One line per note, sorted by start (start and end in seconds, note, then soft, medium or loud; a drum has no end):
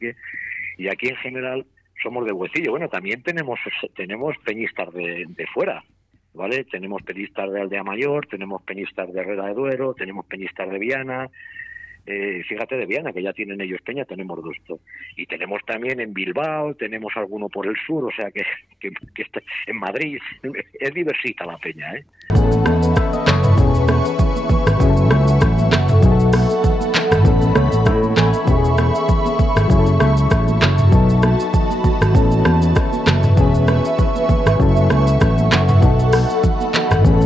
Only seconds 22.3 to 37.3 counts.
22.33 22.62 A1 loud
22.33 23.54 E3 medium
22.33 23.55 B3 medium
22.33 23.56 C#4 medium
22.33 24.78 B4 medium
22.33 25.99 C#6 medium
22.33 kick loud
22.33 shaker medium
22.38 22.44 G#4 medium
22.44 22.65 A4 medium
22.52 high conga medium
22.52 shaker soft
22.66 22.93 E2 medium
22.66 22.82 A4 medium
22.66 cross-stick medium
22.66 high conga medium
22.66 shaker soft
22.83 22.96 B4 medium
22.83 shaker loud
22.96 23.12 E5 medium
22.96 kick loud
22.96 cross-stick medium
22.96 shaker medium
23.13 23.26 D#5 medium
23.13 high conga medium
23.13 shaker medium
23.27 23.54 F#1 loud
23.27 23.43 C#5 medium
23.27 cross-stick loud
23.27 clap loud
23.27 high conga medium
23.27 low conga medium
23.27 shaker medium
23.44 23.73 B4 medium
23.44 mid tom loud
23.44 shaker medium
23.55 23.99 E1 loud
23.55 24.76 E3 medium
23.55 24.77 B3 medium
23.55 24.78 C#4 medium
23.55 26.00 E5 medium
23.55 kick loud
23.55 shaker medium
23.60 24.79 G#4 medium
23.75 shaker medium
23.88 cross-stick medium
23.88 high conga medium
23.88 shaker medium
24.05 shaker medium
24.19 kick medium
24.19 low conga medium
24.19 shaker medium
24.36 high conga medium
24.36 shaker medium
24.49 kick medium
24.49 high conga medium
24.49 low conga medium
24.49 shaker medium
24.66 24.78 G#1 loud
24.66 cross-stick medium
24.66 shaker medium
24.78 25.11 F#1 loud
24.78 25.99 F#3 medium
24.78 26.00 C#4 medium
24.78 26.01 E4 medium
24.78 28.44 A4 medium
24.78 kick loud
24.78 shaker medium
24.83 24.89 G#4 medium
24.89 26.05 A4 medium
24.97 high conga medium
24.97 shaker medium
25.11 25.38 C#2 medium
25.11 cross-stick medium
25.11 high conga medium
25.11 shaker soft
25.28 shaker loud
25.41 25.68 A1 medium
25.41 kick loud
25.41 cross-stick medium
25.41 shaker medium
25.58 high conga medium
25.58 shaker medium
25.72 25.99 F#1 medium
25.72 cross-stick medium
25.72 clap loud
25.72 high conga medium
25.72 low conga medium
25.72 shaker medium
25.89 mid tom medium
25.89 shaker medium
26.00 26.44 B1 loud
26.00 27.21 F#3 medium
26.00 27.22 B3 medium
26.00 27.23 D#4 medium
26.00 28.45 B5 medium
26.00 kick loud
26.00 shaker medium
26.05 26.11 G#4 medium
26.12 27.26 A4 medium
26.20 shaker medium
26.33 cross-stick medium
26.33 open hi-hat soft
26.33 high conga medium
26.33 shaker medium
26.50 shaker medium
26.64 kick medium
26.64 low conga medium
26.64 shaker medium
26.81 high conga medium
26.81 shaker medium
26.94 clap loud
26.94 high conga medium
26.94 low conga medium
26.94 shaker medium
27.11 27.23 G#1 medium
27.11 cross-stick medium
27.11 mid tom medium
27.11 shaker medium
27.23 27.52 A1 loud
27.23 28.44 E3 medium
27.23 28.45 B3 medium
27.23 28.45 C#4 medium
27.23 30.89 E5 medium
27.23 30.89 C#6 medium
27.23 kick loud
27.23 shaker medium
27.28 28.46 A4 medium
27.42 high conga medium
27.42 shaker soft
27.55 27.70 C#2 medium
27.55 27.84 C#5 medium
27.55 cross-stick medium
27.55 high conga medium
27.55 shaker soft
27.72 27.88 A1 medium
27.72 shaker loud
27.86 28.13 A2 loud
27.86 28.15 E5 medium
27.86 kick medium
27.86 cross-stick medium
27.86 shaker medium
28.03 high conga medium
28.03 shaker soft
28.16 28.32 A1 medium
28.16 28.45 G#5 medium
28.16 cross-stick medium
28.16 clap loud
28.16 high conga medium
28.16 low conga medium
28.16 shaker medium
28.34 shaker medium
28.45 28.89 E1 loud
28.45 29.66 E3 medium
28.45 29.67 B3 medium
28.45 29.68 C#4 medium
28.45 kick loud
28.45 shaker medium
28.50 28.56 G4 medium
28.56 29.71 G#4 medium
28.65 shaker medium
28.78 cross-stick medium
28.78 high conga medium
28.78 shaker soft
28.95 shaker medium
29.09 kick medium
29.09 low conga medium
29.09 shaker medium
29.26 high conga medium
29.26 shaker medium
29.39 kick medium
29.39 high conga medium
29.39 low conga medium
29.39 shaker soft
29.56 29.68 G#1 medium
29.56 cross-stick medium
29.56 shaker medium
29.67 29.97 F#1 loud
29.67 30.89 F#3 medium
29.67 30.90 C#4 medium
29.67 30.90 E4 medium
29.67 33.34 A5 medium
29.67 kick loud
29.67 shaker medium
29.72 29.78 G#4 medium
29.79 30.94 A4 medium
29.87 high conga medium
29.87 shaker soft
30.00 30.27 C#2 medium
30.00 cross-stick medium
30.00 high conga medium
30.00 shaker soft
30.17 shaker loud
30.31 30.58 A1 medium
30.31 kick medium
30.31 cross-stick medium
30.31 shaker medium
30.48 high conga medium
30.48 shaker soft
30.61 30.89 F#1 loud
30.61 cross-stick medium
30.61 clap medium
30.61 high conga medium
30.61 low conga medium
30.61 shaker medium
30.78 mid tom medium
30.78 shaker medium
30.90 31.34 B1 loud
30.90 32.11 F#3 medium
30.90 32.12 B3 medium
30.90 32.13 D#4 medium
30.90 kick loud
30.90 shaker medium
30.95 32.14 A4 medium
31.09 shaker medium
31.23 cross-stick medium
31.23 high conga medium
31.23 shaker soft
31.40 shaker medium
31.54 kick medium
31.54 low conga medium
31.54 shaker medium
31.71 high conga medium
31.71 shaker medium
31.84 kick medium
31.84 high conga medium
31.84 low conga medium
31.84 shaker medium
32.01 32.13 G#1 loud
32.01 cross-stick medium
32.01 shaker medium
32.12 32.42 A1 loud
32.12 33.34 E3 medium
32.12 33.34 B3 medium
32.12 33.35 C#4 medium
32.12 34.57 B4 medium
32.12 35.79 E5 medium
32.12 kick loud
32.12 shaker medium
32.17 33.36 A4 medium
32.32 high conga medium
32.32 shaker medium
32.45 32.72 E2 loud
32.45 cross-stick loud
32.45 high conga medium
32.45 shaker soft
32.62 shaker loud
32.76 kick loud
32.76 cross-stick medium
32.76 shaker medium
32.93 high conga medium
32.93 shaker soft
33.06 33.33 F#1 loud
33.06 cross-stick loud
33.06 clap loud
33.06 high conga medium
33.06 low conga medium
33.06 shaker medium
33.23 mid tom medium
33.23 shaker medium
33.35 33.79 E1 loud
33.35 34.56 E3 medium
33.35 34.57 B3 medium
33.35 34.58 C#4 medium
33.35 35.80 C#6 loud
33.35 kick loud
33.35 shaker medium
33.40 34.59 G#4 medium
33.54 shaker medium
33.68 cross-stick medium
33.68 high conga medium
33.68 shaker medium
33.85 shaker medium
33.98 kick medium
33.98 low conga medium
33.98 shaker medium
34.16 high conga medium
34.16 shaker medium
34.29 kick medium
34.29 high conga medium
34.29 low conga medium
34.29 shaker medium
34.46 34.58 G#1 medium
34.46 cross-stick medium
34.46 shaker medium
34.57 34.86 F#1 loud
34.57 35.78 F#3 medium
34.57 35.79 C#4 medium
34.57 35.80 E4 medium
34.57 37.26 A4 medium
34.57 37.02 F#5 medium
34.57 kick loud
34.57 shaker medium
34.62 35.81 A4 medium
34.77 high conga medium
34.77 shaker soft
34.90 35.17 C#2 loud
34.90 cross-stick medium
34.90 high conga medium
34.90 shaker soft
35.07 shaker loud
35.21 35.48 A1 loud
35.21 kick loud
35.21 cross-stick medium
35.21 shaker medium
35.38 high conga medium
35.38 shaker soft
35.51 35.78 F#1 medium
35.51 cross-stick medium
35.51 clap medium
35.51 high conga medium
35.51 low conga medium
35.51 shaker medium
35.68 mid tom loud
35.68 shaker medium
35.80 36.24 B1 loud
35.80 37.01 F#3 medium
35.80 37.02 B3 medium
35.80 37.03 D#4 medium
35.80 kick loud
35.80 shaker medium
35.85 37.03 A4 medium
35.99 shaker medium
36.12 cross-stick medium
36.12 open hi-hat medium
36.12 high conga medium
36.12 shaker soft
36.30 shaker medium
36.43 kick medium
36.43 low conga medium
36.43 shaker medium
36.60 high conga medium
36.60 shaker medium
36.74 clap loud
36.74 high conga medium
36.74 low conga medium
36.74 shaker medium
36.91 37.03 G#1 loud
36.91 cross-stick medium
36.91 mid tom medium
36.91 shaker medium
37.02 37.26 A1 loud
37.02 37.26 E3 medium
37.02 37.26 B3 medium
37.02 37.26 C#4 medium
37.02 kick loud
37.02 shaker medium
37.07 37.13 G#4 medium
37.14 37.26 A4 medium
37.21 high conga medium
37.21 shaker medium